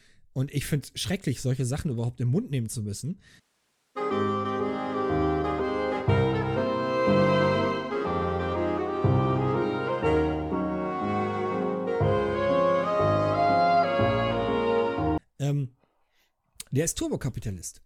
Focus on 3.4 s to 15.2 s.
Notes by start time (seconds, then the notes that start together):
3.96 D#3 G3 C4 G#4
4.11 G#2 D#3 G#3 C4 G4
4.45 D#3 G#3 C4 G4
4.59 D#3 G3 G#3 C4 G4 G#4
4.93 D#3 G#3 C4 G4
5.09 D#2
5.43 D#3 G3 C4 G#4
5.58 G#3 C4 D#4 G4 C5
5.92 D#3 G3 C4 G#4
6.07 C2 G3 C4 E4 A#4
6.33 A4
6.41 G3 C4 E4 A#4
6.56 A#3 C4 E4 G4 C5
7.07 G1 G2
7.55 A#3 C4 E4
7.90 F3 A#3 C#4 G#4
8.04 F2 D#3 G#3 C4 G4
8.38 D#3 G#3 C4 G4
8.54 F3 G#3 C4 D#4 F4 G#4
8.78 F#4
8.87 F3 C4 D#4 G4
9.04 C2 C3
9.37 F3 C4 D#4 G#4
9.53 G3 G#3 C4 D#4 F4 A#4
9.87 G#3 D#4 F4 C5
10.02 D#2 F#3 C#4 D#4 A#4
10.51 D#3 F#3 A#3 C#4 D#4 F#4
11.01 G#2
11.51 F#3 G#3 C4
11.86 F#3 C4 D#4 A#4
12.00 C#2 G#3 C#4 F4 C5
12.34 G#3 F4 C5 C#5
12.49 F3 C4 C#4
12.83 C#4 G#4 C5 D#5
12.99 G#1
13.33 C#4 G#4 C5 F5
13.49 F3 C4 C#4
13.83 A#3 F4 G#4 C#5
13.99 A#1 A#2
14.32 G#3 C#4 F4 A#4
14.48 G#3 A#3 C#4
14.98 D#2